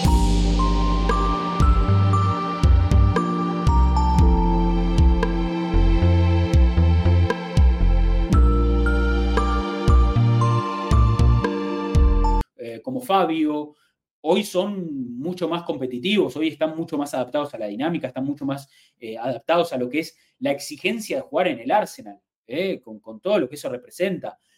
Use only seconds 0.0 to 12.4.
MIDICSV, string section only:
0, 0, Header, 1, 2, 480
1, 0, Start_track
1, 0, Tempo, 1034483
1, 24, Time_signature, 4, 2, 24, 8
1, 5759, End_track
2, 0, Start_track
2, 0, Title_t, "String section"
2, 0, Program_c, 0, 48
2, 22, Note_on_c, 0, 62, 70
2, 22, Note_on_c, 0, 79, 74
2, 23, Note_on_c, 0, 67, 64
2, 23, Note_on_c, 0, 70, 65
2, 1924, Note_off_c, 0, 62, 0
2, 1925, Note_off_c, 0, 67, 0
2, 1925, Note_off_c, 0, 70, 0
2, 1943, Note_on_c, 0, 64, 73
2, 1943, Note_on_c, 0, 69, 69
2, 1944, Note_on_c, 0, 72, 66
2, 3844, Note_off_c, 0, 79, 0
2, 3845, Note_off_c, 0, 64, 0
2, 3845, Note_off_c, 0, 69, 0
2, 3845, Note_off_c, 0, 72, 0
2, 3862, Note_on_c, 0, 70, 64
2, 3862, Note_on_c, 0, 79, 83
2, 3863, Note_on_c, 0, 65, 72
2, 3863, Note_on_c, 0, 74, 69
2, 4813, Note_off_c, 0, 79, 0
2, 4824, Note_on_c, 0, 81, 78
2, 5759, Note_off_c, 0, 65, 0
2, 5759, Note_off_c, 0, 70, 0
2, 5759, Note_off_c, 0, 74, 0
2, 5759, Note_off_c, 0, 81, 0
2, 5759, End_track
0, 0, End_of_file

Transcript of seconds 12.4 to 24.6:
eh, como Fabio, hoy son mucho más competitivos, hoy están mucho más adaptados a la dinámica, están mucho más adaptados a lo que es la exigencia de jugar en el Arsenal, con, con, todo lo que eso representa.